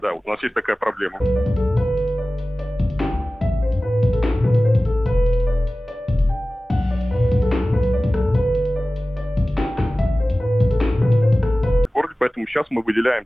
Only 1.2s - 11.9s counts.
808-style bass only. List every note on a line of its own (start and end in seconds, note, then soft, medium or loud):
1.20 1.37 B1 loud
1.36 1.46 D2 loud
1.46 1.68 B1 loud
1.67 1.76 B2 medium
1.77 2.76 G1 loud
2.80 3.12 G1 loud
3.11 3.20 D2 loud
3.41 3.74 A1 loud
3.72 4.01 A2 loud
4.03 4.35 A1 loud
4.34 4.44 C3 loud
4.44 4.74 A2 loud
4.75 5.04 A1 loud
5.06 5.65 E1 loud
6.08 6.29 E1 loud
6.70 7.13 B1 loud
7.11 7.23 B2 loud
7.21 7.31 B1 loud
7.32 7.64 B1 loud
7.63 7.72 B2 loud
7.73 7.95 B1 loud
7.93 8.03 D2 loud
8.04 8.26 B1 loud
8.24 8.34 B2 loud
8.34 9.33 G1 loud
9.37 9.57 G1 loud
9.78 9.98 G1 loud
9.99 10.31 A1 loud
10.30 10.59 A2 loud
10.60 10.93 A1 loud
10.91 11.01 C3 loud
11.02 11.31 A2 loud
11.32 11.62 A1 loud
11.63 11.85 E1 loud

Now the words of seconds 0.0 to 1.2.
да, вот у нас есть такая проблема